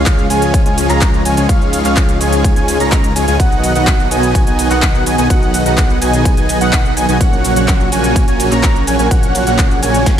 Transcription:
Already playing: C#2 C#3 F3 G#3 C#4 F4 G#4 C#5 F5
0.06 kick, clap, closed hi-hat, ride, shaker
0.19 shaker
0.30 C#2 G#3 C#4 F4 C#5 G#5, open hi-hat, ride, shaker
0.42 closed hi-hat, shaker
0.54 kick, closed hi-hat, ride, shaker
0.66 C#2 G#3 C#4 F4 C#5 G#5, closed hi-hat, shaker
0.78 open hi-hat, ride, shaker
0.89 C#2 G#3 C#4 F4 C#5 A#5, clap, closed hi-hat, shaker
1.01 kick, clap, closed hi-hat, ride, shaker
1.14 shaker
1.25 C#2 G#3 C#4 F4 C#5 G#5, open hi-hat, ride, shaker
1.37 C#2 G#3 C#4 F4 C#5 G#5, closed hi-hat, shaker
1.49 C#2 G#3 C#4 D#4 F4 C#5 F5, kick, closed hi-hat, ride, shaker
1.62 shaker
1.73 open hi-hat, ride, shaker
1.85 C#2 G#3 C#4 F4 C#5 F5, clap, closed hi-hat, shaker
1.97 kick, clap, closed hi-hat, ride, shaker
2.09 closed hi-hat, shaker
2.21 C#2 G#3 C#4 F4 C#5 G#5, open hi-hat, ride, shaker
2.33 closed hi-hat, shaker
2.44 kick, closed hi-hat, ride, shaker
2.56 C#2 G#3 C#4 F4 C#5 G#5, closed hi-hat, shaker
2.68 open hi-hat, ride, shaker
2.80 C#2 G#3 C#4 F4 C#5 A#5, closed hi-hat, shaker
2.92 kick, clap, closed hi-hat, ride, shaker
3.04 closed hi-hat, shaker
3.16 C#2 G#3 C#4 F4 C#5 G#5, open hi-hat, ride, shaker
3.28 C#2 G#3 C#4 F4 C#5 G#5, closed hi-hat, shaker
3.40 B1 B2 D#3 F#3 B3 D#4 F#4 D#5 F#5, kick, closed hi-hat, ride, shaker
3.52 shaker
3.64 open hi-hat, ride, shaker
3.75 B1 B3 D#4 F#4 D#5 F#5, closed hi-hat, shaker
3.87 kick, clap, closed hi-hat, ride, shaker
4.00 shaker
4.11 B1 B3 D#4 F#4 D#5 G#5, open hi-hat, ride, shaker
4.23 closed hi-hat, shaker
4.35 kick, closed hi-hat, ride, shaker
4.47 B1 B3 D#4 F#4 D#5 G#5, closed hi-hat, shaker
4.59 open hi-hat, ride, shaker
4.71 B1 B3 D#4 F#4 D#5 F#5, clap, closed hi-hat, shaker
4.82 kick, clap, closed hi-hat, ride, shaker
4.95 shaker
5.06 B1 B3 D#4 F#4 D#5 G#5, open hi-hat, ride, shaker
5.18 B1 B3 D#4 F#4 D#5 G#5, closed hi-hat, shaker
5.30 B1 B3 D#4 F#4 G#4 D#5 F#5, kick, closed hi-hat, ride, shaker
5.43 shaker
5.54 open hi-hat, ride, shaker
5.66 B1 B3 D#4 F#4 D#5 F#5, closed hi-hat, shaker
5.78 kick, clap, closed hi-hat, ride, shaker
5.90 shaker
6.02 B1 B3 D#4 F#4 D#5 G#5, open hi-hat, ride, shaker
6.14 closed hi-hat, shaker
6.25 kick, closed hi-hat, ride, shaker
6.37 B1 B3 D#4 F#4 D#5 G#5, closed hi-hat, shaker
6.49 open hi-hat, ride, shaker
6.61 B1 B3 D#4 F#4 D#5 F#5, closed hi-hat, shaker
6.73 kick, clap, closed hi-hat, ride, shaker
6.85 shaker
6.97 B1 B3 D#4 F#4 D#5 G#5, open hi-hat, ride, shaker
7.09 B1 B3 D#4 F#4 D#5 G#5, closed hi-hat, shaker
7.21 A#1 A#2 C#3 A#3 C#4 F#4 C#5 F#5, kick, closed hi-hat, ride, shaker
7.33 shaker
7.44 open hi-hat, ride, shaker
7.56 A#1 A#3 C#4 F#4 C#5 F#5, closed hi-hat, shaker
7.68 kick, clap, closed hi-hat, ride, shaker
7.81 shaker
7.92 A#1 A#3 C#4 F#4 C#5 G#5, open hi-hat, ride, shaker
8.04 closed hi-hat, shaker
8.16 kick, closed hi-hat, ride, shaker
8.28 A#1 A#3 C#4 F#4 C#5 G#5, closed hi-hat, shaker
8.40 open hi-hat, ride, shaker
8.51 A#1 A#3 C#4 F#4 C#5 A#5, clap, closed hi-hat, shaker
8.63 kick, clap, closed hi-hat, ride, shaker
8.76 shaker
8.87 A#1 A#3 C#4 F#4 C#5 G#5, open hi-hat, ride, shaker
8.99 A#1 A#3 C#4 F#4 C#5 G#5, closed hi-hat, shaker
9.11 A#1 A#3 C#4 C#5 F#5, kick, closed hi-hat, ride, shaker
9.23 closed hi-hat, shaker
9.35 open hi-hat, ride, shaker
9.47 A#1 A#3 C#4 F#4 C#5 F#5, closed hi-hat, shaker
9.59 kick, clap, closed hi-hat, ride, shaker
9.71 shaker
9.82 A#1 A#3 C#4 F#4 C#5 G#5, open hi-hat, ride, shaker
9.94 closed hi-hat, shaker
10.06 kick, snare, closed hi-hat, ride, reverse cymbal, shaker

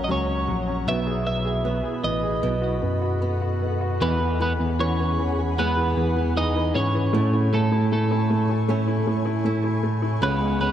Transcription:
Already playing: F#2 F#3 A#3 C#4 C#5 F#5 A#5 C#6
0.04 D#5
0.09 C#2 F#3 C#4 C#5
0.28 C#4
0.48 A#1 F#3
0.68 C#4
0.87 B1 B2 B3 E4 G#4 B4 E5 B5
1.06 G#4
1.26 B3 E5
1.45 G#4
1.64 B3
1.83 G#4
2.03 A1 B3 D#5
2.23 G#4
2.42 B1 B2 B3 A4 D#5 F#5
2.62 F#4
2.82 F#2 B3
3.02 F#4
3.21 B3
3.42 F#4
3.62 B3
3.81 F#4
4.00 E2 E3 B3 G#4 B4 F#5 G#5 B5
4.20 E3
4.40 E3 B3 B4
4.59 E2 E3
4.79 E3 C#4 C#5
4.99 E3
5.19 E3
5.38 E3
5.58 G#3 B3 E4 B4
5.77 E3
5.97 E2 E3
6.16 E3
6.36 E3 D#4 D#5
6.56 E3
6.75 G#2 E3 C#4 C#5
6.95 E3
7.13 A2 A3 A4 C#5 C#6
7.34 E4
7.53 A3 C#4 A4
7.72 A2 E4
7.92 A3 A4
8.11 E4
8.30 A3
8.49 E4
8.68 A3 C#4 E4
8.88 E4
9.07 A2 A3
9.26 E4
9.45 A3 E4
9.64 E4
9.83 A3
10.02 E4
10.21 C#2 C#3 B3 G#4 B4 C#5
10.41 G#3
10.60 C#3 B3 C#4 B4

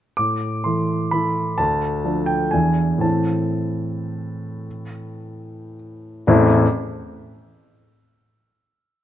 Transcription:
0.17 A2 D6
0.64 E3 E4 A4 C6
1.11 E3 E4 A4 B5
1.58 D2 A5
2.04 F3 D4 A4
2.26 G5
2.51 E2 E3 D4 E4 G#5
2.98 A2 E3 C4 E4 A5
6.27 A1 E2 E3 A3 C4 E4

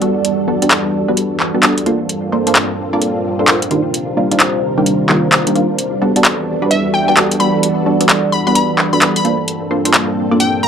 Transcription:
Already playing: E2 G3 B3 D4 E4 F#4 A4 D5 F#5 A5
0.02 G3 B3 D4 F#4 A4, closed hi-hat
0.25 closed hi-hat
0.48 G3 B3 D4 F#4 A4
0.62 G3 B3 D4 F#4 A4, closed hi-hat
0.71 clap, closed hi-hat
1.08 G3 B3 D4 F#4 B4
1.17 closed hi-hat
1.40 clap
1.54 G3 B3 D4 F#4 A4
1.63 G3 B3 D4 F#4 A4, clap, closed hi-hat
1.78 closed hi-hat
1.86 G2 A#3 C4 D4 F4 A4 C5, closed hi-hat
2.09 A#3 G5, closed hi-hat
2.22 C5
2.32 A#3 D4 F4 A4 C5
2.47 A#3 D4 F4 A4 C5, closed hi-hat
2.55 clap, closed hi-hat
2.93 A#3 D4 F4 A4 D5
3.02 closed hi-hat
3.39 A#3 D4 F4 A4 C5
3.48 A#3 D4 F4 A4 C5, clap, closed hi-hat
3.62 closed hi-hat
3.71 C3 D#3 G3 A#3 D4 F4 A#4, closed hi-hat
3.90 A#5, closed hi-hat
3.96 D5
4.17 D#3 G3 A#3 D4 F4
4.31 D#3 G3 A#3 D4 F4 F5, closed hi-hat
4.40 clap, closed hi-hat
4.78 D#3 G3 A#3 D4 G4
4.86 closed hi-hat
5.09 D#3 G3 A#3 D4 F4, clap
5.32 clap, closed hi-hat
5.47 D#3 G3 A#3 D4 G4, closed hi-hat
5.55 D#3 G3 A#3 D4 F4, closed hi-hat
5.78 E2 B3 E4 F#4 A4, closed hi-hat
5.93 G3
6.02 G3 B3 D4 F#4 A4
6.16 G3 B3 D4 F#4 A4, closed hi-hat
6.23 F#5, clap, closed hi-hat
6.52 A5
6.62 G3 B3 D4 F#4 B4
6.71 E5, closed hi-hat
6.94 G5
7.08 G3 B3 D4 F#4 A4 G5
7.17 G3 B3 D4 F#4 A4, clap, closed hi-hat
7.31 closed hi-hat
7.40 G3 B3 D4 F#4 A4 B5, closed hi-hat
7.63 closed hi-hat
7.86 G3 B3 D4 F#4 A4
8.01 G3 B3 D4 F#4 A4, closed hi-hat
8.09 clap, closed hi-hat
8.32 B5
8.47 G3 B3 D4 F#4 B4 B5
8.55 B5, closed hi-hat
8.79 clap
8.93 G3 B3 D4 F#4 A4 B5
9.02 G3 B3 D4 F#4 A4, clap, closed hi-hat
9.16 B5, closed hi-hat
9.25 G2 A#3 C4 D4 F4 A4 C5, closed hi-hat
9.31 A#3
9.48 closed hi-hat
9.56 C5
9.71 A#3 D4 F4 A4 C5
9.85 A#3 D4 F4 A4 C5, closed hi-hat
9.94 G5, clap, closed hi-hat
10.31 A#3 D4 F4 A4 D5
10.40 G5, closed hi-hat
10.63 A#5

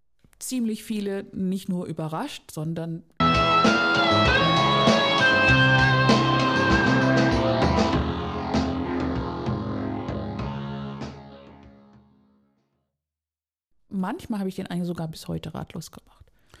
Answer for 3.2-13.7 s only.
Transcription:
Already playing: E2 E3 G#3 C#4 G#4 E5
3.34 kick, ride, tambourine
3.50 tambourine
3.64 E3 F5, snare, ride, tambourine
3.81 tambourine
3.94 C#4 E5, ride
4.11 G#2, tambourine
4.25 G#3 C#5, kick, ride, tambourine
4.41 E3, tambourine
4.56 C#2 E4, ride, tambourine
4.87 C#4 C#5, snare, ride, tambourine
5.03 snare
5.17 E4 C5, ride, tambourine
5.32 G2
5.47 C2 C3 G3 C4 G4, kick, ride, tambourine
5.64 tambourine
5.78 kick, ride, tambourine
6.09 E3, snare, ride, tambourine
6.25 tambourine
6.39 C4, ride, tambourine
6.55 G2, tambourine
6.70 G3, kick, snare, tambourine
6.85 C3, snare
7.01 C3 E4, tambourine
7.16 snare, tambourine
7.31 A#2 C4, kick, tambourine
7.47 tambourine
7.62 G2 E4, floor tom, tambourine
7.78 snare, tambourine
7.93 F2 C3 F3 G#3 C4 F4 G#4, kick, floor tom
8.54 F2, snare, floor tom
8.85 F2 C3 F3
9.00 floor tom
9.16 kick
9.46 G#2, floor tom, mid tom
10.08 G#2, kick, floor tom
10.39 C#2 C#3 G#3 C#4, kick, floor tom
11.01 C#2, snare, floor tom
11.31 C#3 G#3 C#4
11.47 floor tom
11.63 kick
11.93 floor tom, mid tom
12.10 F2
12.42 C#3
12.57 C#3, snare
12.73 floor tom

